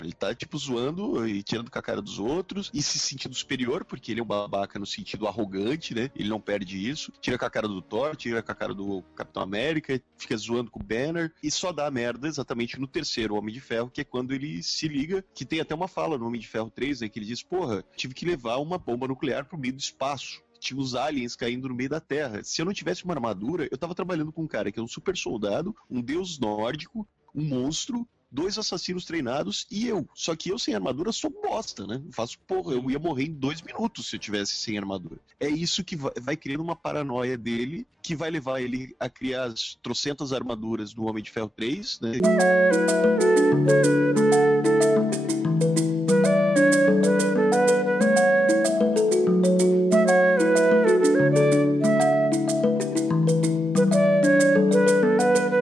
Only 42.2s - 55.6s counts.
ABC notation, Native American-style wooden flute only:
X:1
M:12/8
L:1/8
Q:3/8=125
K:Amix
V:1 name="Native American-style wooden flute"
e c2 B3 A2 z c B2 | A3 A2 z6 z | B d2 c2 z B2 A B2 B | c4 z8 |
e c2 B3 A A c d2 z | e3 z8 z | B d2 c2 z B2 A B2 B |]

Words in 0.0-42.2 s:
Ele tá, tipo, zoando e tirando com a cara dos outros e se sentindo superior, porque ele é um babaca no sentido arrogante, né? Ele não perde isso. Tira com a cara do Thor, tira com a cara do Capitão América, fica zoando com o Banner e só dá merda exatamente no terceiro Homem de Ferro, que é quando ele se liga, que tem até uma fala no Homem de Ferro 3, né, que ele diz, porra, tive que levar uma bomba nuclear pro meio do espaço tinha os aliens caindo no meio da Terra. Se eu não tivesse uma armadura, eu tava trabalhando com um cara que é um super soldado, um deus nórdico, um monstro, dois assassinos treinados e eu. Só que eu sem armadura sou bosta, né? Eu faço porra, eu ia morrer em dois minutos se eu tivesse sem armadura. É isso que vai, vai criando uma paranoia dele, que vai levar ele a criar as trocentas armaduras do Homem de Ferro 3, né?